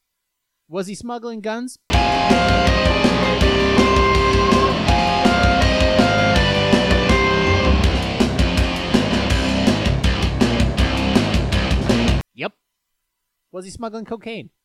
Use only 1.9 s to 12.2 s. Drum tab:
CC |x-x-x-x-x-x-x-x-|x-x-x-x-x-x-x-x-|x-x-x-x-x-x-x-x-|x-x-x-x---------|
RD |----------------|----------------|----------------|----------------|
SD |----oo------o---|----o-------o---|-o--o-------o---|----o---o-------|
T2 |----------------|----------------|----------------|------------o---|
FT |----------------|----------------|----------------|--------------o-|
BD |o-----o-o-o-----|o-----o-o-o-----|o-----o-o-o-----|o-----o-o-------|

CC |----------------|x---------------|----------------|
RD |x-x-x-x-x-x-x---|--x-x-x-x-x-x-x-|x-x-x-x-x-x-x-x-|
SD |-o--o-------o-o-|----o-------o---|----o------oo---|
T2 |----------------|----------------|----------------|
FT |----------------|----------------|----------------|
BD |o-----o-o-------|o-----o-o-o---o-|o-----o-o-o---o-|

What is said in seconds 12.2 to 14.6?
Yep. Was he smuggling cocaine?